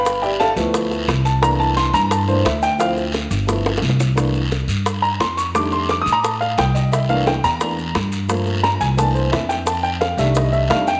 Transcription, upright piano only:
X:1
M:4/4
L:1/8
Q:1/4=175
K:Cmix
V:1 name="Upright piano"
[=Bfg=b] [Gdeg] [Aefa] z4 a | b a c' b a c e g | f z6 z | z4 z b c' _d' |
d' c' (3d' _e' b a f g _e | e f g b3 z2 | z2 b _a =a c e g | a g f e _e =e f g |]
V:2 name="Upright piano"
z3 [F,A,=B,E]3 z2 | [E,A,B,D]4- [E,A,B,D] [E,A,B,D] z2 | [F,CE] z3 [F,A,=B,E] z3 | [E,A,B,D] z6 z |
[_E,G,A,D]3 z4 z | z [E,A,B,D] z2 [E,A,B,D] z3 | [F,A,B,]4 [E,A,B,D]4 | z3 [_E,G,A,D]3 [E,G,A,D] z |]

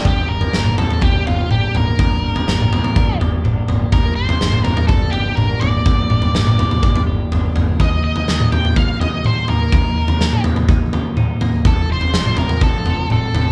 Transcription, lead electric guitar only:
X:1
M:4/4
L:1/8
Q:1/4=124
K:Gm
V:1 name="Lead electric guitar"
G B2 A G F G B- | B4- B z3 | B c2 B A G B d- | d4- d z3 |
e e2 g f e c B- | B3 z4 z | A c2 B A2 A2 |]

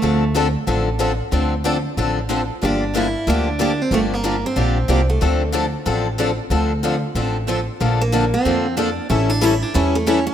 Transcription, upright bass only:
X:1
M:4/4
L:1/8
Q:"Swing" 1/4=185
K:Dm
V:1 name="Upright bass" clef=bass
D,,4 A,,,4 | D,,4 A,,,4 | G,,,4 D,,4 | G,,,4 B,,,2 C,,2 |
D,,4 A,,,4 | D,,4 A,,,4 | B,,,4 F,,4 | A,,,4 E,,4 |]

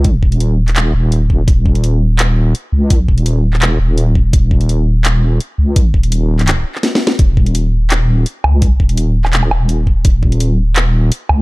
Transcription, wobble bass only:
X:1
M:4/4
L:1/8
Q:1/4=168
K:Db
V:1 name="Wobble bass" clef=bass
D,, E,,,4 E,,,2 E,,, | E,,,6 z D,,- | D,, E,,,4 E,,,3 | E,,,6 z D,,- |
D,, E,,,4 z3 | E,,,6 z D,,- | D,, E,,,4 E,,,3 | E,,,6 z D,, |]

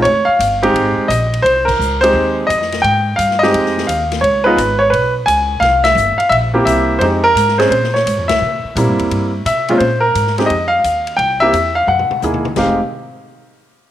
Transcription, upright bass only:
X:1
M:4/4
L:1/8
Q:"Swing" 1/4=172
K:Fm
V:1 name="Upright bass" clef=bass
F,,, z G,,,2 A,,, z B,,,2 | C,,2 D,,2 E,,2 F,,2 | A,,2 G,,2 F,,2 E,,2 | D,,2 A,,,2 _C,,2 D,,2 |
C,,2 G,,, z B,,,2 C,,2 | F,,2 A,,2 B,,2 (3A,, F,, D,, | C, z (3B,, G,, =E,, G,,2 C,2 | B,,2 A,,2 F,,2 E,,2 |
C,,2 =E,,2 _G,, z _E,,2 | F,,, z6 z |]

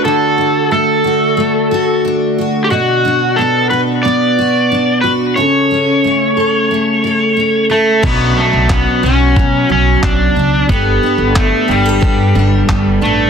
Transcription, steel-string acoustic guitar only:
X:1
M:4/4
L:1/16
Q:1/4=90
K:Bm
V:1 name="Steel-string acoustic guitar"
[D,A,DF]2 D2 A,2 F2 A,2 F2 D2 F2 | [B,,F]2 D2 B,2 F2 B,2 F2 D2 F2 | [C,A]2 C2 A,2 A2 A,2 A2 C2 A2 | [B,,F]4 C2 F2 F,6 D2 |
[G,A]2 D2 B,2 G A B,2 D2 B,2 D2 |]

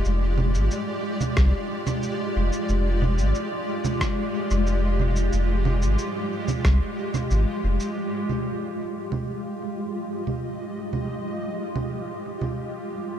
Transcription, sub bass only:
X:1
M:4/4
L:1/16
Q:1/4=91
K:Fdor
V:1 name="Sub bass" clef=bass
F,,,3 A,,, z4 C,, z4 z F,,, z | F,,,3 A,,, z6 z F,,,4- F,,, | F,,,3 A,,, z4 C,, z3 A,,, z F,,, z | z16 |
z16 |]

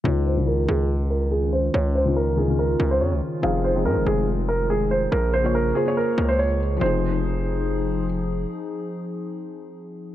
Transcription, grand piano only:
X:1
M:4/4
L:1/16
Q:1/4=142
K:Fm
V:1 name="Grand piano"
d2 c2 B2 A2 z2 B2 A2 c2 | d2 c2 B2 A2 B3 c d2 z2 | f2 c2 B2 A2 z2 B2 A2 c2 | B2 c2 B2 A2 B3 c d2 z2 |
c12 z4 | z16 |]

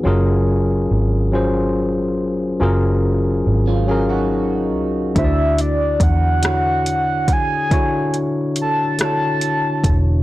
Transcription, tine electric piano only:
X:1
M:6/8
L:1/8
Q:3/8=47
K:F#dor
V:1 name="Tine electric piano"
[F,C^EG^A]3 [F,CEG=c]3 | [F,C^EG^A]3 [F,CGA^e]3 | [=D,=DEF=c=d]3 [D,DEF^c]3 | [=D,=DEFc]3 [D,DEFc]3 |]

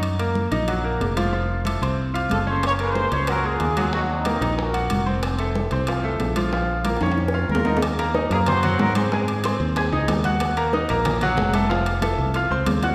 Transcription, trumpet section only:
X:1
M:4/4
L:1/8
Q:1/4=185
K:Ebdor
V:1 name="Trumpet section"
z8 | z6 [F=A] [Ac] | [Bd] [Ac]3 [GB] [FA]2 [FA] | [EG] [CE]3 [GB]3 z |
z8 | z6 [FB]2 | z3 [FA] [Gc]2 [GB] [EA]- | [EA]3 z4 z |
z8 | z8 |]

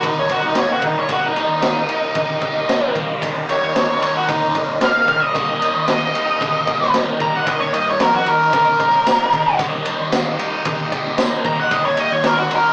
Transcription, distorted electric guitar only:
X:1
M:4/4
L:1/8
Q:1/4=113
K:Eb
V:1 name="Distorted electric guitar" clef=bass
[E,,E,G,B,E] G, B, G, E, G, B, E | E,, G, B, G, E, G, B, E | E,, G, B, G, E, G, B, E | E,, G, B, G, E, G, B, E |
E,, G, B, G, E, G, B, E | E,, G, B, G, E, G, B, E |]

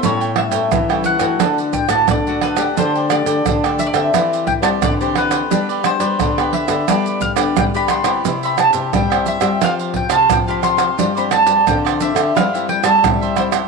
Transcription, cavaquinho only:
X:1
M:4/4
L:1/16
Q:1/4=88
K:C
V:1 name="Cavaquinho"
[EA^cg] [Acg] z [Acg] [EAcg] [Acg]2 [Acg] [DAd^f] [Adf] z [Adf]2 [Adf] [DAdf] [Adf] | [DAdg] [Adg] z [Adg] [DAdg] [Adg]2 [Adg] [EGcd] [Gcd] z [Gcd]2 [Gcd] [EGcd] [Gcd] | [DGBd] [GBd] z [GBd] [DGBd] [GBd]2 [GBd] [DGBd] [GBd] z [GBd]2 [GBd] [DGBd] [GBd] | [EGce] [Gce] z [Gce] [EGce] [Gce]2 [Gce] [FGcf] [Gcf] z [Gcf]2 [Gcf] [FGcf] [Gcf] |
[FGcd] [Gcd] z [Gcd] [FGcd] [Gcd]2 [Gcd] [EGce] [Gce] z [Gce]2 [Gce] [EGce] [Gce] |]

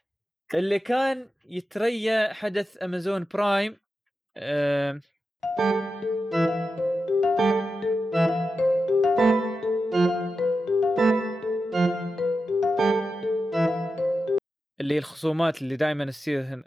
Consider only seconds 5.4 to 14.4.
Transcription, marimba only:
X:1
M:3/4
L:1/16
Q:1/4=100
K:Flyd
V:1 name="Marimba"
f z3 A z2 f z c z G | f z3 A z2 f z c z G | f z3 A z2 f z B z G | f z3 A z2 f z B z G |
f z3 A z2 f z c z G |]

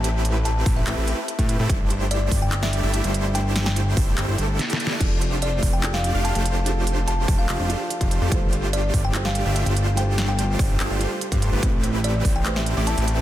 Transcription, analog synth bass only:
X:1
M:4/4
L:1/16
Q:1/4=145
K:Flyd
V:1 name="Analog synth bass" clef=bass
A,,,6 A,,,2 A,,, A,,,2 z2 A,,2 A,, | G,,,6 G,,,4- G,,, G,,,2 G,,,3- | G,,,6 G,,,2 G,,, G,,, G,,,2 z4 | F,,,6 F,,,4- F,,, F,,,2 F,,,3- |
F,,,6 F,,,2 F,,, F,,,2 z2 F,,,2 F,, | G,,,6 G,,,4- G,,, G,,,2 G,,,3- | G,,,6 G,,,2 G,,, G,,,2 z2 G,,2 G,,, | A,,,6 A,,,4- A,,, A,,,2 A,,,3 |]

